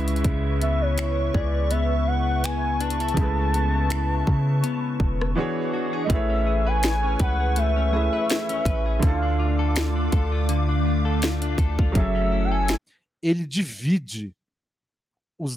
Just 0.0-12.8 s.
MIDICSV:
0, 0, Header, 1, 7, 480
1, 0, Start_track
1, 0, Key_signature, 3, "major"
1, 0, Tempo, 731707
1, 162, Time_signature, 4, 2, 24, 8
1, 8386, End_track
2, 0, Start_track
2, 0, Title_t, "Analog synth pad"
2, 0, Program_c, 0, 89
2, 0, Note_on_c, 0, 71, 83
2, 0, Note_on_c, 0, 76, 76
2, 0, Note_on_c, 0, 85, 92
2, 2056, Note_off_c, 0, 76, 0
2, 2083, Note_on_c, 0, 81, 74
2, 3496, Note_off_c, 0, 71, 0
2, 3508, Note_off_c, 0, 81, 0
2, 3522, Note_on_c, 0, 62, 64
2, 3523, Note_on_c, 0, 68, 74
2, 3523, Note_on_c, 0, 78, 67
2, 3976, Note_off_c, 0, 85, 0
2, 3997, Note_off_c, 0, 62, 0
2, 3998, Note_off_c, 0, 68, 0
2, 3998, Note_off_c, 0, 78, 0
2, 4002, Note_on_c, 0, 71, 84
2, 4002, Note_on_c, 0, 80, 80
2, 4002, Note_on_c, 0, 85, 92
2, 5903, Note_off_c, 0, 71, 0
2, 5903, Note_off_c, 0, 80, 0
2, 5903, Note_off_c, 0, 85, 0
2, 5922, Note_on_c, 0, 57, 86
2, 5922, Note_on_c, 0, 77, 73
2, 5922, Note_on_c, 0, 86, 92
2, 7823, Note_off_c, 0, 77, 0
2, 7823, Note_off_c, 0, 86, 0
2, 7844, Note_on_c, 0, 78, 78
2, 7844, Note_on_c, 0, 88, 92
2, 8386, Note_off_c, 0, 57, 0
2, 8386, Note_off_c, 0, 78, 0
2, 8386, Note_off_c, 0, 88, 0
2, 8386, End_track
3, 0, Start_track
3, 0, Title_t, "Soft synth lead"
3, 0, Program_c, 1, 80
3, 405, Note_on_c, 1, 76, 95
3, 535, Note_on_c, 1, 73, 89
3, 544, Note_off_c, 1, 76, 0
3, 882, Note_on_c, 1, 74, 92
3, 892, Note_off_c, 1, 73, 0
3, 1121, Note_on_c, 1, 76, 96
3, 1131, Note_off_c, 1, 74, 0
3, 1359, Note_on_c, 1, 78, 96
3, 1369, Note_off_c, 1, 76, 0
3, 1599, Note_on_c, 1, 80, 107
3, 1609, Note_off_c, 1, 78, 0
3, 1840, Note_on_c, 1, 81, 127
3, 1850, Note_off_c, 1, 80, 0
3, 3521, Note_off_c, 1, 81, 0
3, 3963, Note_on_c, 1, 75, 69
3, 4011, Note_on_c, 1, 76, 101
3, 4021, Note_off_c, 1, 75, 0
3, 4378, Note_on_c, 1, 80, 115
3, 4388, Note_off_c, 1, 76, 0
3, 4725, Note_off_c, 1, 80, 0
3, 4729, Note_on_c, 1, 78, 104
3, 4971, Note_on_c, 1, 76, 112
3, 4981, Note_off_c, 1, 78, 0
3, 5930, Note_on_c, 1, 77, 89
3, 5940, Note_off_c, 1, 76, 0
3, 6406, Note_off_c, 1, 77, 0
3, 7846, Note_on_c, 1, 76, 100
3, 8165, Note_on_c, 1, 79, 83
3, 8174, Note_off_c, 1, 76, 0
3, 8210, Note_on_c, 1, 80, 117
3, 8220, Note_off_c, 1, 79, 0
3, 8386, Note_off_c, 1, 80, 0
3, 8386, End_track
4, 0, Start_track
4, 0, Title_t, "Clean electric guitar"
4, 0, Program_c, 2, 27
4, 0, Note_on_c, 2, 49, 79
4, 0, Note_on_c, 2, 61, 61
4, 0, Note_on_c, 2, 68, 65
4, 153, Note_off_c, 2, 49, 0
4, 161, Note_on_c, 2, 49, 87
4, 400, Note_off_c, 2, 61, 0
4, 402, Note_on_c, 2, 59, 63
4, 641, Note_on_c, 2, 64, 70
4, 878, Note_off_c, 2, 68, 0
4, 881, Note_on_c, 2, 68, 69
4, 1119, Note_off_c, 2, 59, 0
4, 1121, Note_on_c, 2, 59, 69
4, 1598, Note_off_c, 2, 59, 0
4, 1601, Note_on_c, 2, 59, 61
4, 1838, Note_off_c, 2, 64, 0
4, 1840, Note_on_c, 2, 62, 65
4, 1860, Note_off_c, 2, 68, 0
4, 1970, Note_off_c, 2, 62, 0
4, 1970, Note_on_c, 2, 64, 52
4, 2072, Note_off_c, 2, 49, 0
4, 2080, Note_on_c, 2, 49, 86
4, 2133, Note_off_c, 2, 64, 0
4, 2317, Note_off_c, 2, 59, 0
4, 2319, Note_on_c, 2, 59, 63
4, 2560, Note_on_c, 2, 64, 68
4, 3037, Note_off_c, 2, 59, 0
4, 3040, Note_on_c, 2, 59, 67
4, 3521, Note_on_c, 2, 52, 85
4, 3573, Note_off_c, 2, 49, 0
4, 3762, Note_on_c, 2, 66, 67
4, 3781, Note_off_c, 2, 64, 0
4, 3891, Note_off_c, 2, 66, 0
4, 3891, Note_on_c, 2, 68, 50
4, 3998, Note_off_c, 2, 59, 0
4, 4001, Note_on_c, 2, 57, 84
4, 4053, Note_off_c, 2, 68, 0
4, 4131, Note_on_c, 2, 61, 64
4, 4242, Note_on_c, 2, 68, 61
4, 4373, Note_on_c, 2, 71, 67
4, 4475, Note_off_c, 2, 68, 0
4, 4483, Note_on_c, 2, 68, 68
4, 4604, Note_off_c, 2, 61, 0
4, 4612, Note_on_c, 2, 61, 61
4, 4716, Note_off_c, 2, 71, 0
4, 4724, Note_on_c, 2, 71, 72
4, 4844, Note_off_c, 2, 68, 0
4, 4852, Note_on_c, 2, 68, 60
4, 4959, Note_off_c, 2, 57, 0
4, 4962, Note_on_c, 2, 57, 84
4, 5084, Note_off_c, 2, 61, 0
4, 5092, Note_on_c, 2, 61, 64
4, 5195, Note_off_c, 2, 68, 0
4, 5203, Note_on_c, 2, 68, 62
4, 5325, Note_off_c, 2, 71, 0
4, 5333, Note_on_c, 2, 71, 66
4, 5436, Note_off_c, 2, 68, 0
4, 5444, Note_on_c, 2, 68, 62
4, 5564, Note_off_c, 2, 61, 0
4, 5572, Note_on_c, 2, 61, 63
4, 5674, Note_off_c, 2, 71, 0
4, 5682, Note_on_c, 2, 71, 70
4, 5803, Note_off_c, 2, 68, 0
4, 5811, Note_on_c, 2, 68, 59
4, 5817, Note_off_c, 2, 52, 0
4, 5922, Note_on_c, 2, 50, 90
4, 5974, Note_off_c, 2, 61, 0
4, 5974, Note_off_c, 2, 68, 0
4, 5974, Note_off_c, 2, 71, 0
4, 6053, Note_on_c, 2, 62, 66
4, 6163, Note_on_c, 2, 65, 62
4, 6292, Note_on_c, 2, 69, 71
4, 6393, Note_off_c, 2, 65, 0
4, 6401, Note_on_c, 2, 65, 64
4, 6524, Note_off_c, 2, 62, 0
4, 6532, Note_on_c, 2, 62, 61
4, 6640, Note_off_c, 2, 69, 0
4, 6642, Note_on_c, 2, 69, 69
4, 6763, Note_off_c, 2, 65, 0
4, 6771, Note_on_c, 2, 65, 62
4, 6874, Note_off_c, 2, 50, 0
4, 6881, Note_on_c, 2, 50, 86
4, 7003, Note_off_c, 2, 62, 0
4, 7011, Note_on_c, 2, 62, 65
4, 7113, Note_off_c, 2, 65, 0
4, 7121, Note_on_c, 2, 65, 58
4, 7247, Note_off_c, 2, 69, 0
4, 7250, Note_on_c, 2, 69, 69
4, 7258, Note_off_c, 2, 57, 0
4, 7353, Note_off_c, 2, 65, 0
4, 7361, Note_on_c, 2, 65, 63
4, 7482, Note_off_c, 2, 62, 0
4, 7490, Note_on_c, 2, 62, 65
4, 7598, Note_off_c, 2, 69, 0
4, 7600, Note_on_c, 2, 69, 73
4, 7723, Note_off_c, 2, 65, 0
4, 7731, Note_on_c, 2, 65, 59
4, 7841, Note_on_c, 2, 54, 90
4, 7893, Note_off_c, 2, 50, 0
4, 7893, Note_off_c, 2, 62, 0
4, 7894, Note_off_c, 2, 65, 0
4, 7970, Note_on_c, 2, 61, 66
4, 8081, Note_on_c, 2, 64, 64
4, 8208, Note_off_c, 2, 69, 0
4, 8211, Note_on_c, 2, 69, 72
4, 8312, Note_off_c, 2, 64, 0
4, 8320, Note_on_c, 2, 64, 66
4, 8386, Note_off_c, 2, 54, 0
4, 8386, Note_off_c, 2, 61, 0
4, 8386, Note_off_c, 2, 64, 0
4, 8386, Note_off_c, 2, 69, 0
4, 8386, End_track
5, 0, Start_track
5, 0, Title_t, "Grand piano"
5, 0, Program_c, 3, 0
5, 0, Note_on_c, 3, 49, 79
5, 0, Note_on_c, 3, 56, 74
5, 0, Note_on_c, 3, 64, 73
5, 0, Note_on_c, 3, 71, 71
5, 0, Note_on_c, 3, 76, 87
5, 34, Control_c, 3, 64, 127
5, 1803, Note_off_c, 3, 49, 0
5, 1811, Note_off_c, 3, 56, 0
5, 1818, Note_off_c, 3, 64, 0
5, 1825, Note_off_c, 3, 71, 0
5, 1833, Note_off_c, 3, 76, 0
5, 2059, Note_on_c, 3, 49, 67
5, 2073, Note_on_c, 3, 57, 61
5, 2088, Note_on_c, 3, 64, 58
5, 2091, Control_c, 3, 64, 0
5, 2104, Note_on_c, 3, 56, 61
5, 2118, Note_on_c, 3, 71, 74
5, 2199, Control_c, 3, 64, 127
5, 3484, Note_off_c, 3, 49, 0
5, 3491, Note_off_c, 3, 57, 0
5, 3499, Note_off_c, 3, 64, 0
5, 3506, Note_off_c, 3, 56, 0
5, 3513, Note_off_c, 3, 71, 0
5, 3513, Note_on_c, 3, 52, 77
5, 3520, Note_on_c, 3, 59, 76
5, 3526, Note_on_c, 3, 62, 73
5, 3530, Control_c, 3, 64, 0
5, 3531, Note_on_c, 3, 66, 73
5, 3538, Note_on_c, 3, 68, 77
5, 3544, Note_on_c, 3, 73, 85
5, 3663, Control_c, 3, 64, 127
5, 3978, Note_on_c, 3, 57, 68
5, 3992, Note_on_c, 3, 64, 63
5, 3997, Note_off_c, 3, 52, 0
5, 3998, Note_off_c, 3, 68, 0
5, 4001, Note_off_c, 3, 59, 0
5, 4004, Note_off_c, 3, 62, 0
5, 4007, Note_off_c, 3, 66, 0
5, 4008, Note_on_c, 3, 68, 65
5, 4011, Control_c, 3, 64, 0
5, 4013, Note_off_c, 3, 73, 0
5, 4022, Note_on_c, 3, 71, 62
5, 4037, Note_on_c, 3, 73, 75
5, 4144, Control_c, 3, 64, 127
5, 5166, Note_off_c, 3, 57, 0
5, 5173, Note_off_c, 3, 64, 0
5, 5181, Note_off_c, 3, 68, 0
5, 5188, Note_off_c, 3, 71, 0
5, 5195, Note_on_c, 3, 57, 51
5, 5196, Note_off_c, 3, 73, 0
5, 5203, Note_on_c, 3, 64, 48
5, 5210, Note_on_c, 3, 68, 47
5, 5217, Note_on_c, 3, 71, 45
5, 5225, Note_on_c, 3, 76, 58
5, 5899, Note_on_c, 3, 50, 69
5, 5914, Note_on_c, 3, 62, 64
5, 5918, Note_off_c, 3, 57, 0
5, 5919, Note_off_c, 3, 64, 0
5, 5926, Note_off_c, 3, 68, 0
5, 5929, Note_on_c, 3, 64, 48
5, 5930, Note_off_c, 3, 71, 0
5, 5930, Control_c, 3, 64, 0
5, 5933, Note_off_c, 3, 76, 0
5, 5944, Note_on_c, 3, 69, 62
5, 5960, Note_on_c, 3, 81, 73
5, 5972, Note_off_c, 3, 64, 0
5, 5972, Note_on_c, 3, 65, 61
5, 6066, Control_c, 3, 64, 127
5, 7804, Note_off_c, 3, 50, 0
5, 7812, Note_off_c, 3, 62, 0
5, 7820, Note_on_c, 3, 54, 69
5, 7827, Note_off_c, 3, 69, 0
5, 7834, Note_off_c, 3, 81, 0
5, 7834, Note_on_c, 3, 61, 61
5, 7841, Note_off_c, 3, 65, 0
5, 7849, Note_on_c, 3, 68, 64
5, 7850, Control_c, 3, 64, 0
5, 7863, Note_on_c, 3, 69, 67
5, 7879, Note_on_c, 3, 76, 74
5, 7947, Control_c, 3, 64, 127
5, 8386, Note_off_c, 3, 54, 0
5, 8386, Note_off_c, 3, 61, 0
5, 8386, Note_off_c, 3, 68, 0
5, 8386, Note_off_c, 3, 69, 0
5, 8386, Note_off_c, 3, 76, 0
5, 8386, End_track
6, 0, Start_track
6, 0, Title_t, "808-style bass"
6, 0, Program_c, 4, 38
6, 0, Note_on_c, 4, 37, 100
6, 150, Note_off_c, 4, 37, 0
6, 162, Note_on_c, 4, 37, 108
6, 856, Note_off_c, 4, 37, 0
6, 883, Note_on_c, 4, 37, 101
6, 2056, Note_off_c, 4, 37, 0
6, 2080, Note_on_c, 4, 37, 109
6, 2775, Note_off_c, 4, 37, 0
6, 2802, Note_on_c, 4, 49, 101
6, 3033, Note_off_c, 4, 49, 0
6, 3280, Note_on_c, 4, 28, 106
6, 3511, Note_off_c, 4, 28, 0
6, 4001, Note_on_c, 4, 33, 113
6, 4695, Note_off_c, 4, 33, 0
6, 4723, Note_on_c, 4, 37, 105
6, 5308, Note_off_c, 4, 37, 0
6, 5678, Note_on_c, 4, 33, 109
6, 5910, Note_off_c, 4, 33, 0
6, 5922, Note_on_c, 4, 38, 115
6, 6616, Note_off_c, 4, 38, 0
6, 6643, Note_on_c, 4, 38, 103
6, 7576, Note_off_c, 4, 38, 0
6, 7597, Note_on_c, 4, 38, 102
6, 7723, Note_off_c, 4, 38, 0
6, 7733, Note_on_c, 4, 38, 101
6, 7837, Note_off_c, 4, 38, 0
6, 7841, Note_on_c, 4, 30, 117
6, 8386, Note_off_c, 4, 30, 0
6, 8386, End_track
7, 0, Start_track
7, 0, Title_t, "Drums"
7, 51, Note_on_c, 9, 42, 51
7, 106, Note_off_c, 9, 42, 0
7, 106, Note_on_c, 9, 42, 39
7, 160, Note_off_c, 9, 42, 0
7, 160, Note_on_c, 9, 42, 62
7, 161, Note_on_c, 9, 36, 114
7, 226, Note_off_c, 9, 42, 0
7, 227, Note_off_c, 9, 36, 0
7, 403, Note_on_c, 9, 42, 68
7, 469, Note_off_c, 9, 42, 0
7, 640, Note_on_c, 9, 42, 70
7, 649, Note_on_c, 9, 26, 95
7, 706, Note_off_c, 9, 42, 0
7, 715, Note_off_c, 9, 26, 0
7, 882, Note_on_c, 9, 36, 89
7, 948, Note_off_c, 9, 36, 0
7, 1119, Note_on_c, 9, 42, 65
7, 1185, Note_off_c, 9, 42, 0
7, 1600, Note_on_c, 9, 42, 73
7, 1610, Note_on_c, 9, 26, 113
7, 1666, Note_off_c, 9, 42, 0
7, 1676, Note_off_c, 9, 26, 0
7, 1840, Note_on_c, 9, 42, 70
7, 1905, Note_off_c, 9, 42, 0
7, 1905, Note_on_c, 9, 42, 59
7, 1969, Note_off_c, 9, 42, 0
7, 1969, Note_on_c, 9, 42, 49
7, 2024, Note_off_c, 9, 42, 0
7, 2024, Note_on_c, 9, 42, 39
7, 2080, Note_off_c, 9, 42, 0
7, 2080, Note_on_c, 9, 36, 111
7, 2080, Note_on_c, 9, 42, 66
7, 2145, Note_off_c, 9, 42, 0
7, 2146, Note_off_c, 9, 36, 0
7, 2323, Note_on_c, 9, 42, 67
7, 2389, Note_off_c, 9, 42, 0
7, 2561, Note_on_c, 9, 42, 74
7, 2570, Note_on_c, 9, 26, 98
7, 2626, Note_off_c, 9, 42, 0
7, 2635, Note_off_c, 9, 26, 0
7, 2802, Note_on_c, 9, 36, 90
7, 2868, Note_off_c, 9, 36, 0
7, 3042, Note_on_c, 9, 42, 67
7, 3107, Note_off_c, 9, 42, 0
7, 3279, Note_on_c, 9, 36, 84
7, 3345, Note_off_c, 9, 36, 0
7, 3421, Note_on_c, 9, 37, 100
7, 3487, Note_off_c, 9, 37, 0
7, 4000, Note_on_c, 9, 36, 115
7, 4001, Note_on_c, 9, 42, 66
7, 4066, Note_off_c, 9, 36, 0
7, 4066, Note_off_c, 9, 42, 0
7, 4480, Note_on_c, 9, 42, 76
7, 4489, Note_on_c, 9, 38, 96
7, 4545, Note_off_c, 9, 42, 0
7, 4554, Note_off_c, 9, 38, 0
7, 4720, Note_on_c, 9, 42, 61
7, 4722, Note_on_c, 9, 36, 88
7, 4785, Note_off_c, 9, 42, 0
7, 4788, Note_off_c, 9, 36, 0
7, 4960, Note_on_c, 9, 42, 69
7, 5026, Note_off_c, 9, 42, 0
7, 5442, Note_on_c, 9, 42, 74
7, 5452, Note_on_c, 9, 38, 117
7, 5508, Note_off_c, 9, 42, 0
7, 5518, Note_off_c, 9, 38, 0
7, 5572, Note_on_c, 9, 42, 47
7, 5637, Note_off_c, 9, 42, 0
7, 5677, Note_on_c, 9, 36, 97
7, 5682, Note_on_c, 9, 42, 75
7, 5743, Note_off_c, 9, 36, 0
7, 5748, Note_off_c, 9, 42, 0
7, 5921, Note_on_c, 9, 36, 120
7, 5921, Note_on_c, 9, 42, 68
7, 5986, Note_off_c, 9, 42, 0
7, 5987, Note_off_c, 9, 36, 0
7, 6401, Note_on_c, 9, 42, 69
7, 6410, Note_on_c, 9, 38, 107
7, 6466, Note_off_c, 9, 42, 0
7, 6476, Note_off_c, 9, 38, 0
7, 6641, Note_on_c, 9, 42, 61
7, 6643, Note_on_c, 9, 36, 92
7, 6707, Note_off_c, 9, 42, 0
7, 6708, Note_off_c, 9, 36, 0
7, 6881, Note_on_c, 9, 42, 66
7, 6946, Note_off_c, 9, 42, 0
7, 7361, Note_on_c, 9, 42, 74
7, 7370, Note_on_c, 9, 38, 118
7, 7426, Note_off_c, 9, 42, 0
7, 7436, Note_off_c, 9, 38, 0
7, 7490, Note_on_c, 9, 42, 44
7, 7556, Note_off_c, 9, 42, 0
7, 7597, Note_on_c, 9, 36, 99
7, 7601, Note_on_c, 9, 42, 76
7, 7662, Note_off_c, 9, 36, 0
7, 7667, Note_off_c, 9, 42, 0
7, 7733, Note_on_c, 9, 36, 103
7, 7798, Note_off_c, 9, 36, 0
7, 7840, Note_on_c, 9, 42, 66
7, 7841, Note_on_c, 9, 36, 120
7, 7906, Note_off_c, 9, 36, 0
7, 7906, Note_off_c, 9, 42, 0
7, 8320, Note_on_c, 9, 42, 75
7, 8329, Note_on_c, 9, 38, 98
7, 8386, Note_off_c, 9, 38, 0
7, 8386, Note_off_c, 9, 42, 0
7, 8386, End_track
0, 0, End_of_file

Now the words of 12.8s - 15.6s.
ele divide os